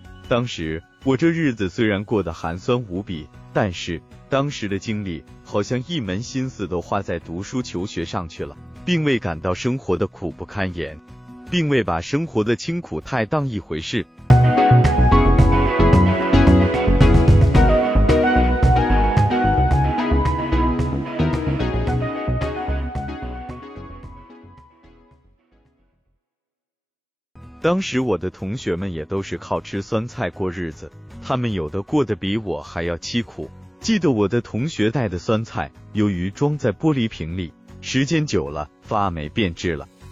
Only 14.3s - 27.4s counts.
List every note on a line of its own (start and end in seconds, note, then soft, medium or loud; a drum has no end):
14.30 14.50 B2 loud
14.30 15.07 G#3 medium
14.30 15.07 B3 medium
14.30 15.07 D#4 medium
14.30 14.87 F#5 loud
14.30 muted clean electric guitar stroke soft
14.30 cajon bass loud
14.44 14.56 D#4 medium
14.44 14.57 G#4 medium
14.44 14.57 B4 medium
14.44 14.57 D#5 medium
14.44 cajon slap soft
14.57 14.81 C#4 medium
14.57 14.74 D#4 medium
14.57 14.81 D#4 medium
14.57 14.81 F#4 medium
14.57 14.71 G#4 loud
14.57 14.82 G#4 medium
14.57 14.70 B4 loud
14.57 14.71 F#5 loud
14.57 cajon slap soft
14.71 14.81 B2 medium
14.71 muted clean electric guitar stroke soft
14.71 cajon slap soft
14.84 15.12 G#5 loud
14.84 muted clean electric guitar stroke soft
14.84 cajon bass loud
14.84 cajon slap loud
14.98 15.08 B1 medium
14.98 muted clean electric guitar stroke soft
14.98 cajon slap soft
15.11 15.21 F#1 medium
15.11 17.52 F#3 medium
15.11 15.65 B3 medium
15.11 17.52 C#4 medium
15.11 15.66 C#4 medium
15.11 17.52 E4 medium
15.11 15.66 E4 medium
15.11 17.52 G#4 medium
15.11 15.66 G#4 medium
15.11 17.52 B4 medium
15.11 15.24 C#6 loud
15.11 cajon slap medium
15.25 15.35 F1 loud
15.25 muted clean electric guitar stroke soft
15.25 cajon slap soft
15.38 15.67 F#1 loud
15.38 16.97 B5 loud
15.38 muted clean electric guitar stroke soft
15.38 cajon bass loud
15.52 15.64 C#4 medium
15.52 15.65 F#4 medium
15.52 15.65 B4 medium
15.52 15.66 F#5 medium
15.52 cajon slap soft
15.65 15.79 C#4 medium
15.65 15.78 F#4 medium
15.65 15.78 B4 medium
15.65 15.78 E5 medium
15.65 cajon slap soft
15.79 15.89 F#1 medium
15.79 16.03 B3 medium
15.79 16.03 C#4 medium
15.79 16.03 E4 medium
15.79 16.03 G#4 medium
15.79 muted clean electric guitar stroke soft
15.79 cajon slap soft
15.92 16.12 F#2 loud
15.92 muted clean electric guitar stroke soft
15.92 cajon bass loud
15.92 cajon slap loud
16.06 16.18 C#4 medium
16.06 16.19 F#4 medium
16.06 16.19 B4 medium
16.06 16.19 E5 medium
16.06 cajon slap soft
16.19 16.33 C#4 medium
16.19 16.32 F#4 medium
16.19 16.32 B4 medium
16.19 16.32 E5 medium
16.19 cajon slap soft
16.33 16.43 F#1 medium
16.33 16.63 B3 loud
16.33 16.63 C#4 loud
16.33 16.63 E4 medium
16.33 16.63 G#4 loud
16.33 muted clean electric guitar stroke soft
16.33 cajon slap soft
16.46 16.66 F#2 loud
16.46 muted clean electric guitar stroke soft
16.46 cajon bass loud
16.46 cajon slap medium
16.60 16.72 C#4 soft
16.60 16.72 F#4 medium
16.60 16.73 B4 medium
16.60 16.73 E5 medium
16.60 cajon slap soft
16.73 16.90 C#4 medium
16.73 16.87 F#4 loud
16.73 16.86 B4 medium
16.73 16.87 F#5 loud
16.73 cajon slap medium
16.87 16.97 F#1 loud
16.87 muted clean electric guitar stroke soft
16.87 cajon slap soft
17.00 17.20 F#1 loud
17.00 17.24 B3 medium
17.00 17.25 C#4 medium
17.00 17.25 E4 medium
17.00 17.25 G#4 loud
17.00 muted clean electric guitar stroke soft
17.00 cajon bass loud
17.14 muted clean electric guitar stroke soft
17.14 cajon bass medium
17.28 17.47 G1 loud
17.28 cajon bass loud
17.41 muted clean electric guitar stroke soft
17.41 cajon bass medium
17.54 17.74 G#1 loud
17.54 21.83 G#3 medium
17.54 17.78 B3 medium
17.54 21.56 D#4 medium
17.54 17.78 D#4 medium
17.54 19.69 F#4 medium
17.54 17.79 F#4 medium
17.54 19.69 A#4 medium
17.54 17.79 A#4 medium
17.54 19.69 B4 medium
17.54 17.70 F#5 loud
17.54 muted clean electric guitar stroke soft
17.54 cajon bass loud
17.68 17.80 B3 medium
17.68 17.81 F#4 medium
17.68 17.81 A#4 medium
17.68 17.82 D#5 medium
17.68 18.09 D#5 medium
17.82 17.95 B3 medium
17.82 17.95 F#4 medium
17.82 17.95 A#4 medium
17.82 17.95 F#5 medium
17.82 cajon slap soft
17.95 18.05 G#1 loud
17.95 muted clean electric guitar stroke soft
17.95 cajon slap soft
18.08 18.38 B3 medium
18.08 18.39 D#4 medium
18.08 18.39 F#4 medium
18.08 18.39 A#4 loud
18.08 18.22 D#5 medium
18.08 muted clean electric guitar stroke soft
18.08 cajon bass loud
18.08 cajon slap loud
18.22 18.34 B3 medium
18.22 18.35 F#4 medium
18.22 18.35 A#4 medium
18.22 18.36 D#5 medium
18.22 18.61 F#5 loud
18.22 cajon slap soft
18.36 18.55 B1 medium
18.36 18.53 B3 medium
18.36 18.49 F#4 medium
18.36 18.49 A#4 medium
18.36 18.48 D#5 loud
18.36 cajon slap soft
18.49 muted clean electric guitar stroke soft
18.49 cajon slap soft
18.62 18.82 B1 medium
18.62 18.79 F#5 loud
18.62 muted clean electric guitar stroke soft
18.62 cajon bass loud
18.76 19.00 B3 medium
18.76 19.00 D#4 medium
18.76 19.00 F#4 medium
18.76 19.00 A#4 loud
18.76 19.17 G#5 loud
18.76 muted clean electric guitar stroke soft
18.76 cajon slap soft
18.90 19.09 G#1 loud
18.90 19.03 B3 medium
18.90 19.03 F#4 medium
18.90 19.02 A#4 loud
18.90 19.03 D#5 loud
18.90 cajon slap soft
19.03 19.16 B3 soft
19.03 19.16 F#4 medium
19.03 19.16 A#4 medium
19.03 19.17 F#5 medium
19.03 cajon slap soft
19.17 19.26 G#2 medium
19.17 19.24 G#5 loud
19.17 cajon bass loud
19.17 cajon slap loud
19.30 19.60 B3 medium
19.30 19.42 B3 medium
19.30 19.60 D#4 medium
19.30 19.60 F#4 medium
19.30 19.43 F#4 medium
19.30 19.43 A#4 medium
19.30 19.61 A#4 medium
19.30 19.43 D#5 medium
19.30 19.74 F#5 medium
19.30 cajon slap soft
19.44 19.54 G#1 medium
19.44 muted clean electric guitar stroke soft
19.44 cajon slap soft
19.57 19.67 C2 medium
19.57 muted clean electric guitar stroke soft
19.57 cajon slap soft
19.70 19.90 C#2 loud
19.70 21.58 C#3 medium
19.70 21.85 B3 medium
19.70 21.58 E4 medium
19.70 20.01 G#5 loud
19.70 muted clean electric guitar stroke soft
19.70 cajon bass loud
19.84 19.96 B3 medium
19.84 19.97 E4 medium
19.84 19.97 G#4 medium
19.84 19.98 D#5 medium
19.97 20.11 B3 medium
19.97 20.22 B3 medium
19.97 20.22 D#4 medium
19.97 20.11 E4 medium
19.97 20.22 E4 medium
19.97 20.11 G#4 medium
19.97 20.22 G#4 loud
19.97 20.11 E5 medium
19.97 20.26 B5 loud
19.97 cajon slap soft
20.11 20.21 C#2 loud
20.11 muted clean electric guitar stroke soft
20.11 cajon slap soft
20.25 20.76 B5 loud
20.25 muted clean electric guitar stroke soft
20.25 cajon bass loud
20.25 cajon slap loud
20.38 20.50 B3 medium
20.38 20.51 E4 medium
20.38 20.51 G#4 medium
20.38 20.52 D#5 medium
20.38 cajon slap soft
20.52 20.71 B1 loud
20.52 20.69 B3 medium
20.52 20.82 B3 medium
20.52 20.82 D#4 medium
20.52 20.65 E4 medium
20.52 20.82 E4 medium
20.52 20.64 G#4 medium
20.52 20.82 G#4 loud
20.52 20.64 D#5 medium
20.52 cajon slap soft
20.65 muted clean electric guitar stroke medium
20.65 cajon slap soft
20.79 muted clean electric guitar stroke soft
20.79 cajon bass loud
20.92 21.02 C#2 medium
20.92 muted clean electric guitar stroke soft
20.92 cajon slap soft
21.05 21.19 B3 medium
21.05 21.19 E4 medium
21.05 21.18 G#4 medium
21.05 21.19 D#5 loud
21.05 cajon slap soft
21.19 21.29 D#2 loud
21.19 21.49 B3 medium
21.19 21.32 B3 soft
21.19 21.49 D#4 medium
21.19 21.49 E4 medium
21.19 21.32 E4 soft
21.19 21.32 G#4 soft
21.19 21.49 A#4 loud
21.19 21.33 E5 medium
21.19 cajon slap soft
21.33 muted clean electric guitar stroke soft
21.33 cajon bass loud
21.33 cajon slap loud
21.46 21.56 C#2 medium
21.46 21.59 B3 medium
21.46 21.60 E4 medium
21.46 21.59 G#4 medium
21.46 21.60 D#5 medium
21.46 cajon slap soft
21.59 21.70 B1 medium
21.59 22.25 C#4 medium
21.59 22.25 D#4 medium
21.59 21.87 D#4 medium
21.59 22.25 F#4 medium
21.59 22.25 G#4 loud
21.59 muted clean electric guitar stroke soft
21.59 cajon slap soft
21.73 21.83 A#1 loud
21.73 muted clean electric guitar stroke medium
21.73 cajon slap soft
21.87 22.06 B1 loud
21.87 21.94 F#5 loud
21.87 muted clean electric guitar stroke soft
21.87 cajon bass loud
22.00 22.13 B3 medium
22.00 22.13 F#4 medium
22.00 22.14 G#4 medium
22.00 22.15 D#5 medium
22.00 22.39 D#5 medium
22.00 cajon slap soft
22.14 22.27 B3 medium
22.14 22.27 F#4 medium
22.14 22.27 G#4 medium
22.14 22.27 F#5 medium
22.14 cajon slap soft
22.27 22.37 B1 loud
22.27 muted clean electric guitar stroke soft
22.27 cajon slap soft
22.41 22.71 C#4 medium
22.41 22.71 D#4 medium
22.41 22.71 F#4 medium
22.41 22.71 G#4 medium
22.41 22.48 D#5 medium
22.41 muted clean electric guitar stroke medium
22.41 cajon bass loud
22.41 cajon slap loud
22.55 22.67 B3 soft
22.55 22.67 F#4 medium
22.55 22.67 G#4 medium
22.55 22.68 D#5 medium
22.55 22.93 F#5 loud
22.68 22.87 C#2 medium
22.68 22.85 B3 medium
22.68 22.81 F#4 medium
22.68 22.81 G#4 medium
22.68 22.80 D#5 medium
22.68 cajon slap soft
22.81 muted clean electric guitar stroke medium
22.81 cajon slap soft
22.95 23.14 C#2 medium
22.95 23.51 F#5 loud
22.95 muted clean electric guitar stroke soft
22.95 cajon bass loud
23.08 23.32 C#4 medium
23.08 23.32 D#4 medium
23.08 23.33 F#4 medium
23.08 23.33 G#4 medium
23.08 muted clean electric guitar stroke medium
23.08 cajon slap soft
23.22 23.42 B1 medium
23.22 23.35 B3 medium
23.22 23.35 F#4 medium
23.22 23.34 G#4 loud
23.22 23.35 D#5 medium
23.22 cajon slap soft
23.35 23.47 B3 medium
23.35 23.48 F#4 medium
23.35 23.48 G#4 medium
23.35 23.49 F#5 medium
23.35 cajon slap soft
23.49 23.59 B2 medium
23.49 23.66 B3 medium
23.49 23.62 F#4 medium
23.49 23.61 G#4 medium
23.49 23.61 D#5 medium
23.49 24.05 C#6 loud
23.49 cajon bass loud
23.49 cajon slap loud
23.62 23.74 C#4 medium
23.62 23.76 D#4 medium
23.62 23.76 F#4 medium
23.62 23.75 G#4 medium
23.62 muted clean electric guitar stroke soft
23.75 23.86 F#1 loud
23.75 24.19 B3 medium
23.75 24.19 C#4 medium
23.75 24.19 E4 medium
23.75 24.19 G#4 medium
23.75 muted clean electric guitar stroke soft
23.75 cajon slap soft
23.89 23.99 F1 medium
23.89 24.02 B3 soft
23.89 24.02 E4 medium
23.89 24.02 F#4 medium
23.89 24.02 C#5 medium
23.89 cajon slap soft
24.03 24.22 F#1 loud
24.03 25.66 B5 loud
24.03 muted clean electric guitar stroke soft
24.03 cajon bass loud
24.16 24.29 B3 medium
24.16 24.29 E4 medium
24.16 24.30 F#4 medium
24.16 24.31 C#5 medium
24.16 cajon slap soft
24.29 24.54 B3 medium
24.29 24.43 B3 medium
24.29 24.54 C#4 medium
24.29 24.54 E4 medium
24.29 24.43 E4 medium
24.29 24.42 F#4 medium
24.29 24.54 G#4 loud
24.29 24.43 D#5 medium
24.29 cajon slap soft
24.43 24.53 F#1 loud
24.43 muted clean electric guitar stroke soft
24.57 muted clean electric guitar stroke soft
24.57 cajon bass loud
24.57 cajon slap loud
24.70 24.83 B3 medium
24.70 24.83 E4 medium
24.70 24.83 F#4 medium
24.70 24.84 C#5 medium
24.70 cajon slap soft
24.83 25.03 E1 loud
24.83 25.14 B3 loud
24.83 25.01 B3 medium
24.83 25.14 C#4 loud
24.83 25.14 E4 loud
24.83 24.97 E4 medium
24.83 24.97 F#4 medium
24.83 25.14 G#4 loud
24.83 24.96 C#5 medium
24.97 muted clean electric guitar stroke medium
25.11 muted clean electric guitar stroke soft
25.11 cajon bass loud
25.24 25.34 F#1 medium
25.24 muted clean electric guitar stroke soft
25.38 25.51 B3 loud
25.38 25.51 E4 loud
25.38 25.51 F#4 loud
25.38 25.51 C#5 loud
25.38 cajon slap soft
25.51 25.61 G#1 loud
25.51 25.82 B3 medium
25.51 25.64 B3 medium
25.51 25.82 C#4 medium
25.51 25.82 E4 medium
25.51 25.64 E4 medium
25.51 25.64 F#4 medium
25.51 25.82 G#4 medium
25.51 25.65 D#5 medium
25.65 muted clean electric guitar stroke soft
25.65 cajon bass loud
25.65 cajon slap loud
25.78 25.88 F#1 medium
25.78 25.91 B3 medium
25.78 25.91 E4 medium
25.78 25.91 F#4 medium
25.78 25.92 C#5 medium
25.92 26.02 E1 medium
25.92 muted clean electric guitar stroke soft
26.06 26.15 F1 medium
26.06 muted clean electric guitar stroke soft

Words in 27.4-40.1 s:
当时我的同学们也都是靠吃酸菜过日子，他们有的过得比我还要凄苦。记得我的同学带的酸菜，由于装在玻璃瓶里，时间久了发霉变质了。